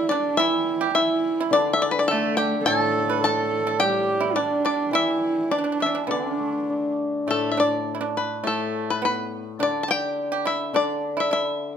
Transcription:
Already playing: hammered dulcimer G3, horsehead fiddle E4
0.09 horsehead fiddle D4, pipa D4, five-string banjo D5
0.37 hammered dulcimer E3, horsehead fiddle E4, pipa E4, five-string banjo E5
0.81 pipa G4
0.94 horsehead fiddle E4, pipa E4, five-string banjo E5
1.40 pipa E4
1.50 hammered dulcimer D3, horsehead fiddle D4, pipa D4, five-string banjo D5
1.73 five-string banjo E5
1.82 five-string banjo D5
1.91 five-string banjo B4
1.99 five-string banjo D5
2.08 horsehead fiddle A3, pipa A3, five-string banjo A4
2.37 pipa G4, five-string banjo G5
2.65 hammered dulcimer A2, horsehead fiddle A4, pipa A4, five-string banjo A5
3.09 pipa B4
3.22 horsehead fiddle A4, pipa A4, five-string banjo A5
3.67 pipa A4
3.79 hammered dulcimer G3, pipa G4, horsehead fiddle G4, five-string banjo G5
4.20 pipa E4
4.36 horsehead fiddle D4, pipa D4, five-string banjo D5
4.65 pipa D4, five-string banjo D5
4.91 hammered dulcimer E3, pipa E4, horsehead fiddle E4, five-string banjo E5
5.51 horsehead fiddle D4, pipa D4, five-string banjo D5
5.58 pipa D4
5.64 pipa D4
5.72 pipa D4
5.80 pipa D4, five-string banjo E5
5.86 pipa D4
5.95 pipa D4
6.07 hammered dulcimer D3, pipa B3, horsehead fiddle D4, five-string banjo D5
6.34 pipa D4
6.39 hammered dulcimer A3
6.70 hammered dulcimer D4
7.27 hammered dulcimer A2, pipa A3, five-string banjo A4
7.51 five-string banjo E5
7.57 pipa D4, five-string banjo D5
7.95 pipa E4
8.01 pipa D4
8.17 five-string banjo B4
8.43 hammered dulcimer A2, pipa A3, five-string banjo A4
8.90 five-string banjo B4
9.02 pipa B3, five-string banjo B4
9.59 hammered dulcimer D3, pipa D4, five-string banjo D5
9.83 five-string banjo A5
9.88 pipa G4, five-string banjo G5
10.32 pipa G4
10.45 pipa E4, five-string banjo E5
10.73 hammered dulcimer D3, pipa D4, five-string banjo D5
11.17 pipa E4, five-string banjo E5
11.31 pipa E4, five-string banjo E5

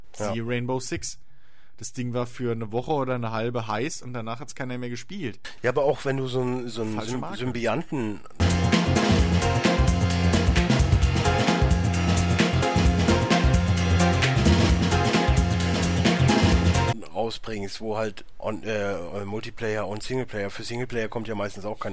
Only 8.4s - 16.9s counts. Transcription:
Already playing: fingered electric bass F2, tonewheel organ F3 F4 G#4 C5
8.40 acid bass F2, snare, shaker
8.50 acid bass F1, ride, shaker
8.63 acid bass A#2, shaker
8.72 acid bass F3, snare, clap, ride, shaker
8.86 fingered electric bass F1, acid bass C3, shaker
8.96 synth stab C4 F4 G#4, snare, ride, shaker
9.02 snare, ride
9.09 fingered electric bass F2, acid bass G#2, snare, ride, shaker
9.13 snare, ride
9.18 kick, ride, shaker
9.32 acid bass F2, snare, shaker
9.42 acid bass F1, fingered electric bass F1, synth stab C4 F4 A#4, ride, shaker
9.55 acid bass A#2, shaker
9.65 acid bass F3, synth stab C4 F4 C5, snare, clap, ride, shaker
9.78 acid bass C3, kick, shaker
9.87 fingered electric bass F2, kick, ride, shaker
10.01 acid bass G#2, shaker
10.10 ride, shaker
10.24 acid bass F2, shaker
10.33 acid bass F1, snare, ride, shaker
10.46 acid bass A#2, kick, shaker
10.55 acid bass F3, kick, clap, ride, shaker
10.69 acid bass C3, snare, ride, shaker
10.79 fingered electric bass F1, kick, ride, shaker
10.92 acid bass G#2, kick, ride, shaker
11.02 tonewheel organ F5, kick, ride, shaker
11.15 acid bass F2, snare, shaker
11.25 acid bass F1, fingered electric bass F1, synth stab C4 F4 G#4, ride, shaker
11.38 acid bass A#2, snare, shaker
11.48 acid bass F3, synth stab C4 F4 G#4, snare, clap, ride, shaker
11.61 acid bass C3, kick, shaker
11.71 fingered electric bass F2, kick, ride, shaker
11.84 acid bass G#2, shaker
11.94 ride, shaker
12.07 acid bass F2, snare, shaker
12.17 acid bass F1, ride, shaker
12.30 acid bass A#2, shaker
12.39 acid bass F3, snare, clap, ride, shaker
12.53 fingered electric bass F1, acid bass C3, shaker
12.62 synth stab C4 F4 G#4, ride, shaker
12.76 fingered electric bass F2, acid bass G#2, snare, shaker
12.85 kick, ride, shaker
12.98 acid bass F2, snare, shaker
13.08 acid bass F1, fingered electric bass F1, synth stab C4 F4 A#4, snare, ride, shaker
13.21 acid bass A#2, shaker
13.31 acid bass F3, synth stab C4 F4 C5, snare, clap, ride, shaker
13.44 acid bass C3, kick, shaker
13.54 fingered electric bass F2, kick, ride, shaker
13.67 acid bass G#2, shaker
13.77 ride, shaker
13.90 acid bass F2, shaker
13.99 acid bass F3, synth stab C4 F4 G4, ride, shaker
14.13 fingered electric bass F1, acid bass C3, shaker
14.23 acid bass C3, clap, ride, shaker
14.36 fingered electric bass C2, acid bass A#2, snare, shaker
14.45 acid bass D#2, fingered electric bass F2, snare, ride, shaker
14.51 snare, ride
14.58 acid bass G#2, snare, ride, shaker
14.63 snare, ride
14.69 tonewheel organ C5, kick, ride, shaker
14.81 acid bass F2, snare, shaker
14.91 acid bass F1, fingered electric bass F1, synth stab C4 F4 G#4, ride, shaker
15.05 acid bass A#2, snare, shaker
15.13 acid bass F3, synth stab C4 F4 G#4, snare, clap, ride, shaker
15.27 acid bass C3, kick, shaker
15.37 fingered electric bass F2, kick, ride, shaker
15.50 acid bass G#2, shaker
15.60 ride, shaker
15.73 acid bass F2, snare, shaker
15.83 acid bass F1, ride, shaker
15.96 acid bass A#2, shaker
16.05 acid bass F3, snare, clap, ride, shaker
16.19 fingered electric bass F1, acid bass C3, shaker
16.28 synth stab C4 F4 G#4, snare, ride, shaker
16.35 snare, ride
16.42 fingered electric bass F2, acid bass G#2, snare, ride, shaker
16.47 snare, ride
16.51 kick, ride, shaker
16.65 acid bass F2, snare, shaker
16.74 acid bass F1, fingered electric bass F1, synth stab C4 F4 A#4, ride, shaker
16.88 acid bass A#2, shaker

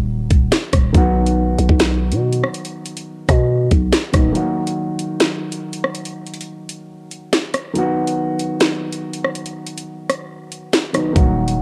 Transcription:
Already playing: 808-style bass D#1, grand piano D#3 F#3 A#3 F#4
0.31 808-style bass D#1, kick, closed hi-hat
0.52 snare, closed hi-hat
0.73 808-style bass D#1, kick, cross-stick, closed hi-hat
0.93 808-style bass B1, grand piano D#3 F#3 B3, kick, closed hi-hat
0.97 grand piano F#4
1.27 closed hi-hat
1.58 808-style bass B1, closed hi-hat
1.69 808-style bass B1, kick
1.80 snare, closed hi-hat
2.12 808-style bass B2, closed hi-hat
2.33 closed hi-hat
2.44 cross-stick
2.54 closed hi-hat
2.65 closed hi-hat
2.86 closed hi-hat
2.97 closed hi-hat
3.29 808-style bass B2, kick, cross-stick, closed hi-hat
3.71 808-style bass B1, kick, closed hi-hat
3.92 snare, closed hi-hat
4.12 808-style bass D#1, grand piano D#3 F#3 B3 D#4, kick, cross-stick, closed hi-hat
4.32 grand piano D#3 F#3 A#3, closed hi-hat
4.37 grand piano F#4
4.67 closed hi-hat
4.99 closed hi-hat
5.20 snare, closed hi-hat
5.52 closed hi-hat
5.73 closed hi-hat
5.84 cross-stick
5.95 closed hi-hat
6.05 closed hi-hat
6.27 closed hi-hat
6.34 closed hi-hat
6.41 closed hi-hat
6.69 closed hi-hat
7.11 closed hi-hat
7.33 snare, closed hi-hat
7.54 cross-stick, closed hi-hat
7.73 grand piano D#3 F#3 B3, closed hi-hat
7.78 grand piano F#4
8.07 closed hi-hat
8.39 closed hi-hat
8.60 snare, closed hi-hat
8.92 closed hi-hat
9.13 closed hi-hat
9.24 cross-stick
9.35 closed hi-hat
9.46 closed hi-hat
9.66 closed hi-hat
9.78 closed hi-hat
10.10 cross-stick, closed hi-hat
10.52 closed hi-hat
10.73 snare, closed hi-hat
10.93 grand piano D#3 F#3 B3 D#4, cross-stick, closed hi-hat
11.13 808-style bass D#1, grand piano D#3 F#3 A#3, kick, closed hi-hat
11.18 grand piano F#4
11.48 closed hi-hat
11.58 808-style bass D#2

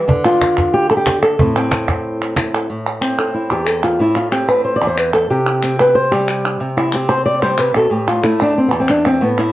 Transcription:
0.08 nylon-string guitar D3, cajon bass
0.25 nylon-string guitar F4
0.41 cajon slap, clap
0.58 cajon bass, cajon slap
0.74 nylon-string guitar G4
0.91 nylon-string guitar A4
0.97 nylon-string guitar G4
1.06 cajon slap, clap
1.22 nylon-string guitar A4
1.39 nylon-string guitar A2 C4 E4, cajon bass
1.56 nylon-string guitar C4
1.71 cajon slap, clap
1.88 cajon bass, cajon slap
2.04 cajon slap
2.20 cajon slap
2.36 nylon-string guitar E4, cajon slap, clap
2.54 nylon-string guitar A4
2.70 nylon-string guitar A2
3.01 nylon-string guitar C4, clap
3.18 nylon-string guitar A4
3.34 nylon-string guitar E4
3.50 nylon-string guitar E2 G4
3.67 nylon-string guitar A4, clap
3.84 nylon-string guitar F4
3.99 nylon-string guitar A2 E4
4.16 nylon-string guitar F4
4.31 nylon-string guitar C4 G4, clap
4.48 nylon-string guitar B4, clap
4.64 nylon-string guitar C5
4.76 nylon-string guitar D5
4.81 nylon-string guitar E2
4.87 nylon-string guitar C5
4.98 nylon-string guitar B4, clap
5.14 nylon-string guitar A4
5.30 nylon-string guitar C3 G4
5.63 nylon-string guitar C4, clap
5.80 nylon-string guitar B4
5.95 nylon-string guitar C5
6.12 nylon-string guitar G3 G4
6.28 clap
6.60 nylon-string guitar C3
6.77 nylon-string guitar E4
6.93 nylon-string guitar C4 G4, clap
7.09 nylon-string guitar C5, clap
7.26 nylon-string guitar D5
7.42 nylon-string guitar G3 C5
7.58 nylon-string guitar C3 B4, clap
7.75 nylon-string guitar B2 A4, clap
7.90 nylon-string guitar A2 A3 G4
8.08 nylon-string guitar F4
8.24 nylon-string guitar A3 E4, clap
8.40 nylon-string guitar D4, clap
8.58 nylon-string guitar C4
8.68 nylon-string guitar E2 B3
8.80 nylon-string guitar C4
8.88 nylon-string guitar D4, clap
9.06 nylon-string guitar C4
9.21 nylon-string guitar A2 B3
9.39 nylon-string guitar E4

